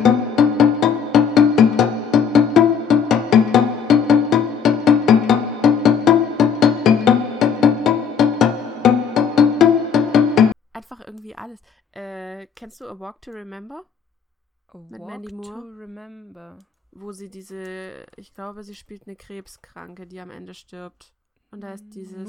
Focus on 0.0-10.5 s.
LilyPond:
\new Staff \with { instrumentName = "Steel-string acoustic guitar" } { \time 4/4 \key b \phrygian \tempo 4 = 136 b8 r16 d'8 d'8 e'8 r16 d'8 d'8 a8 | r8. d'8 d'8 e'8 r16 d'8 r8 a8 | b8 r16 d'8 d'8 e'8 r16 d'8 d'8 a8 | b8 r16 d'8 d'8 e'8 r16 d'8 d'8 a8 |
b8 r16 d'8 d'8 e'8 r16 d'8 r4 | b8 r16 d'8 d'8 e'8 r16 d'8 d'8 a8 | }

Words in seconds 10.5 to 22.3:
einfach irgendwie alles. Äh, kennst du A Walk to Remember? A Mit Walk Mandy to Moore? Remember. Wo sie diese, ich glaube, sie spielt eine Krebskranke, die am Ende stirbt. Und da ist dieses.